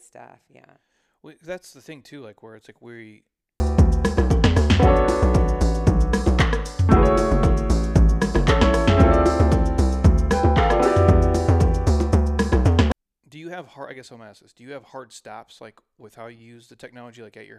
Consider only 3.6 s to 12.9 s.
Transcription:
3.60 3.77 D2 loud
3.60 4.51 B3 medium
3.60 4.52 E4 medium
3.60 4.53 F#4 medium
3.60 4.54 G4 medium
3.60 4.55 D5 medium
3.66 shaker medium
3.78 4.15 D2 medium
3.78 kick loud
3.78 low conga medium
3.78 shaker medium
3.92 shaker medium
4.05 cross-stick loud
4.05 open hi-hat medium
4.05 low conga medium
4.05 shaker medium
4.17 4.30 B1 medium
4.17 cross-stick medium
4.17 low bongo medium
4.17 shaker medium
4.31 kick loud
4.31 high bongo medium
4.31 shaker medium
4.44 4.56 E2 medium
4.44 cross-stick loud
4.44 snare medium
4.44 shaker medium
4.57 4.84 D2 loud
4.57 cross-stick medium
4.57 open hi-hat medium
4.57 high bongo medium
4.57 shaker medium
4.70 snare medium
4.70 mid tom medium
4.70 shaker medium
4.80 5.19 B1 loud
4.80 6.86 B3 medium
4.80 4.89 C#4 medium
4.80 6.88 F#4 medium
4.80 kick loud
4.80 low conga medium
4.80 shaker medium
4.86 6.90 D4 medium
4.86 6.89 A4 medium
4.86 6.90 C#5 medium
4.96 shaker medium
5.09 open hi-hat medium
5.09 low bongo medium
5.09 shaker loud
5.22 5.58 B1 loud
5.22 shaker soft
5.35 kick loud
5.35 high bongo medium
5.35 shaker medium
5.48 shaker medium
5.61 5.85 A1 medium
5.61 open hi-hat medium
5.61 shaker medium
5.75 shaker medium
5.87 6.24 B1 loud
5.87 kick loud
5.87 low conga medium
5.87 shaker medium
6.00 shaker medium
6.13 cross-stick loud
6.13 open hi-hat medium
6.13 low conga medium
6.13 shaker medium
6.26 6.38 B1 medium
6.26 low bongo medium
6.26 shaker medium
6.39 kick medium
6.39 clap medium
6.39 high bongo medium
6.39 shaker medium
6.53 cross-stick loud
6.53 shaker medium
6.65 open hi-hat medium
6.65 shaker medium
6.79 mid tom medium
6.79 shaker medium
6.89 7.28 F#1 loud
6.89 8.95 A3 medium
6.89 8.19 E4 medium
6.89 8.20 F#4 medium
6.89 kick loud
6.89 low conga medium
6.89 shaker medium
6.94 8.21 G#4 medium
6.94 7.00 B4 medium
7.03 8.25 C#5 medium
7.03 shaker medium
7.17 open hi-hat medium
7.17 low bongo medium
7.17 shaker medium
7.31 7.67 F#1 loud
7.31 shaker soft
7.43 kick loud
7.43 high bongo medium
7.43 shaker medium
7.57 shaker medium
7.70 7.94 A1 medium
7.70 open hi-hat medium
7.70 shaker medium
7.83 shaker medium
7.96 8.32 A1 loud
7.96 kick loud
7.96 low conga medium
7.96 shaker medium
8.09 shaker medium
8.22 cross-stick loud
8.22 open hi-hat medium
8.22 low conga medium
8.22 shaker medium
8.35 8.47 F#1 medium
8.35 cross-stick medium
8.35 low bongo medium
8.35 shaker medium
8.48 8.62 C#4 medium
8.48 8.61 A4 medium
8.48 kick medium
8.48 clap medium
8.48 high bongo medium
8.48 shaker medium
8.61 8.76 B1 medium
8.61 8.87 E4 medium
8.61 8.87 C#5 medium
8.61 cross-stick loud
8.61 snare medium
8.61 shaker medium
8.74 8.98 A1 loud
8.74 cross-stick medium
8.74 open hi-hat medium
8.74 shaker medium
8.87 9.13 G#4 medium
8.87 9.13 E5 medium
8.87 snare medium
8.87 mid tom loud
8.87 shaker medium
8.97 9.37 D2 loud
8.97 10.78 C4 medium
8.97 10.28 E4 medium
8.97 10.29 F4 medium
8.97 kick loud
8.97 low conga medium
8.97 shaker medium
9.03 10.30 A4 medium
9.03 9.09 C#5 medium
9.11 10.34 D5 medium
9.11 shaker medium
9.26 open hi-hat medium
9.26 low bongo medium
9.26 shaker medium
9.40 9.76 D2 loud
9.40 shaker soft
9.52 kick loud
9.52 high bongo medium
9.52 shaker medium
9.66 shaker medium
9.79 10.03 C2 medium
9.79 open hi-hat medium
9.79 shaker medium
9.92 shaker medium
10.04 10.41 D2 loud
10.04 kick loud
10.04 low conga medium
10.04 shaker medium
10.18 shaker medium
10.31 10.56 B4 medium
10.31 10.56 G5 medium
10.31 cross-stick loud
10.31 open hi-hat soft
10.31 low conga medium
10.31 shaker medium
10.43 10.56 D2 medium
10.43 low bongo medium
10.43 shaker medium
10.57 10.70 A4 medium
10.57 10.70 F5 medium
10.57 kick medium
10.57 clap medium
10.57 high bongo medium
10.57 shaker medium
10.70 10.96 F4 medium
10.70 10.86 D5 medium
10.70 cross-stick loud
10.70 shaker medium
10.80 12.86 B3 medium
10.80 12.87 E4 medium
10.80 12.88 F#4 medium
10.80 open hi-hat medium
10.80 shaker medium
10.86 12.89 G4 medium
10.86 12.90 D5 medium
10.96 mid tom medium
10.96 shaker medium
11.08 11.45 E2 loud
11.08 kick loud
11.08 low conga medium
11.08 shaker medium
11.22 shaker medium
11.35 open hi-hat medium
11.35 low bongo medium
11.35 shaker medium
11.49 11.84 E2 loud
11.49 shaker soft
11.61 kick loud
11.61 high bongo medium
11.61 shaker medium
11.75 shaker medium
11.87 12.11 D2 medium
11.87 open hi-hat medium
11.87 shaker medium
12.00 low bongo medium
12.00 shaker medium
12.13 12.50 D2 loud
12.13 low conga medium
12.13 shaker medium
12.26 shaker medium
12.39 cross-stick loud
12.39 open hi-hat medium
12.39 low conga medium
12.39 shaker medium
12.52 12.65 B1 medium
12.52 cross-stick medium
12.52 low bongo medium
12.52 shaker medium
12.65 12.78 E2 medium
12.65 high bongo medium
12.65 shaker medium
12.79 12.91 D2 medium
12.79 cross-stick loud
12.79 snare medium
12.79 shaker medium

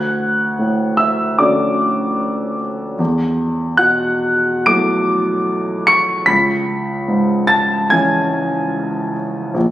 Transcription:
0.00 2.95 D2 soft
0.00 0.95 F#5 medium
0.00 0.98 F#6 medium
0.59 1.87 A2 soft
0.97 1.36 E5 medium
0.97 1.38 E6 medium
1.39 2.95 D3 soft
1.39 2.95 A3 soft
1.39 2.96 C#4 soft
1.39 2.96 F#4 soft
1.39 2.55 D5 medium
1.39 2.59 D6 medium
2.99 6.23 E2 soft
3.77 5.18 B2 soft
3.77 4.63 F#5 medium
3.77 4.67 F#6 medium
4.66 6.23 F#3 soft
4.66 6.24 A3 soft
4.66 6.24 B3 soft
4.66 6.24 E4 soft
4.66 5.84 D6 medium
4.66 5.88 D7 medium
5.87 6.25 C#6 medium
5.87 6.27 C#7 loud
6.26 9.51 C#2 medium
6.26 7.45 B5 medium
6.26 7.48 B6 medium
7.08 8.40 G#2 soft
7.47 7.87 A5 medium
7.47 7.90 A6 medium
7.90 9.52 E3 soft
7.90 9.52 G#3 soft
7.90 9.52 C#4 soft
7.90 9.52 E4 soft
7.90 9.11 G#5 medium
7.90 9.14 G#6 medium
9.54 9.71 A#1 medium

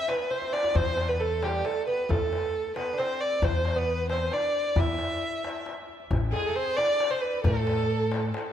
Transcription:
0.00 0.10 E5 loud
0.08 0.30 B3 medium
0.08 0.32 B4 medium
0.08 tombak tek medium
0.31 0.54 C4 medium
0.31 0.54 C5 medium
0.31 tombak tek soft
0.42 tombak ka medium
0.52 0.73 D4 medium
0.52 0.78 D5 medium
0.52 tombak tek medium
0.64 tombak ka medium
0.74 1.61 E2 medium
0.74 1.09 C4 medium
0.74 1.10 C5 medium
0.74 tombak dum medium
0.97 tombak tek medium
1.08 1.20 B3 medium
1.08 1.21 B4 medium
1.20 1.43 A3 medium
1.20 1.45 A4 medium
1.31 tombak ka soft
1.42 1.65 G3 medium
1.42 1.67 G4 medium
1.42 tombak tek medium
1.65 1.87 A3 medium
1.65 1.87 A4 medium
1.65 tombak tek medium
1.87 2.09 B3 medium
1.87 2.12 B4 medium
1.99 tombak ka soft
2.09 2.30 E2 medium
2.09 2.76 A3 medium
2.09 2.76 A4 medium
2.09 tombak dum medium
2.33 tombak tek medium
2.66 tombak ka soft
2.76 2.92 B3 medium
2.76 3.00 B4 medium
2.76 tombak tek medium
2.93 2.99 D4 medium
2.98 3.42 C4 medium
2.98 3.22 C5 medium
2.98 tombak tek medium
3.21 3.45 D5 medium
3.32 tombak ka soft
3.42 4.28 E2 medium
3.42 3.74 C4 medium
3.42 3.79 C5 medium
3.42 tombak dum loud
3.65 tombak tek medium
3.76 4.10 B3 medium
3.76 4.10 B4 medium
3.99 tombak ka soft
4.10 4.33 C4 medium
4.10 4.35 C5 medium
4.10 tombak tek medium
4.32 4.77 D4 medium
4.32 4.81 D5 medium
4.32 tombak tek medium
4.65 tombak ka soft
4.76 4.97 E2 medium
4.76 5.62 E4 medium
4.76 5.67 E5 medium
4.76 tombak dum loud
4.98 tombak tek medium
5.21 tombak ka soft
5.33 tombak ka soft
5.44 tombak tek medium
5.66 tombak tek medium
5.88 tombak ka soft
6.00 tombak ka soft
6.11 6.31 A1 medium
6.11 tombak dum medium
6.32 6.50 G#3 medium
6.32 6.74 G#4 medium
6.32 6.47 G#4 medium
6.32 6.35 A4 medium
6.32 tombak tek medium
6.45 6.55 A3 medium
6.45 6.53 G#4 medium
6.45 6.49 A4 medium
6.51 6.57 A4 medium
6.55 6.78 C4 medium
6.55 6.78 C5 medium
6.67 tombak ka soft
6.76 7.12 D4 medium
6.76 7.10 D5 medium
6.76 7.12 D5 loud
6.76 tombak tek medium
7.00 tombak tek medium
7.09 7.44 C4 medium
7.09 7.21 C5 medium
7.09 7.22 C5 medium
7.21 7.44 B4 medium
7.21 7.43 B4 medium
7.21 tombak ka soft
7.34 tombak ka soft
7.42 8.30 A2 loud
7.42 8.52 A3 medium
7.42 8.50 A4 medium
7.42 8.52 A4 medium
7.42 tombak dum medium
7.67 tombak tek medium
8.01 tombak ka soft
8.12 tombak tek medium
8.34 tombak tek medium

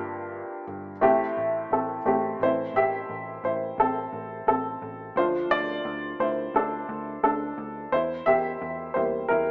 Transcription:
0.00 0.41 G1 medium
0.00 0.64 G2 medium
0.00 0.91 A#3 medium
0.00 0.91 D4 medium
0.00 0.91 F4 medium
0.00 0.92 G4 medium
0.68 1.02 G1 medium
1.01 1.31 A1 medium
1.01 2.02 A2 medium
1.01 1.97 A3 medium
1.01 1.71 C4 medium
1.01 1.98 E4 medium
1.01 1.98 G4 medium
1.37 1.65 A1 medium
1.71 1.99 A1 medium
1.71 2.05 C4 medium
1.71 2.43 A4 medium
2.06 2.34 A1 medium
2.06 2.38 A3 medium
2.06 2.38 C4 medium
2.06 2.38 E4 medium
2.06 2.38 G4 medium
2.40 2.68 A1 medium
2.40 3.41 E3 medium
2.40 3.41 A3 soft
2.40 3.41 C4 medium
2.40 2.74 E4 medium
2.40 2.77 C5 medium
2.74 3.03 A1 medium
2.74 3.41 G4 medium
2.74 3.41 E5 medium
3.09 3.38 A1 medium
3.44 3.72 A1 medium
3.44 3.77 E4 medium
3.44 3.80 C5 medium
3.78 4.07 A1 medium
3.78 4.45 C4 medium
3.78 4.47 A4 medium
4.13 4.41 A1 medium
4.47 4.76 A1 medium
4.47 5.13 C4 medium
4.47 5.19 A4 medium
4.82 5.10 A1 medium
5.16 5.44 D2 medium
5.16 5.63 F3 medium
5.16 5.63 A3 soft
5.16 5.63 D4 medium
5.16 5.50 F4 medium
5.16 5.52 C5 medium
5.51 5.79 D2 medium
5.51 6.17 F4 medium
5.51 6.22 D5 loud
5.85 6.14 D2 loud
6.20 6.48 D2 medium
6.20 6.29 E4 medium
6.20 6.28 C5 medium
6.54 6.83 D2 medium
6.54 7.21 D4 medium
6.54 7.22 A4 medium
6.89 7.17 D2 medium
7.23 7.52 D2 medium
7.23 7.89 D4 medium
7.23 7.89 A4 medium
7.58 7.86 D2 medium
7.92 8.21 E2 loud
7.92 8.25 E4 medium
7.92 8.25 C5 medium
8.26 8.55 E2 medium
8.26 8.92 G4 medium
8.26 8.98 E5 medium
8.62 8.90 E2 medium
8.94 9.24 E2 loud
8.94 9.41 G3 medium
8.94 9.42 A#3 soft
8.94 9.28 E4 medium
8.94 9.31 C5 medium
9.29 9.51 E2 medium
9.29 9.51 E4 medium
9.29 9.51 A#4 medium

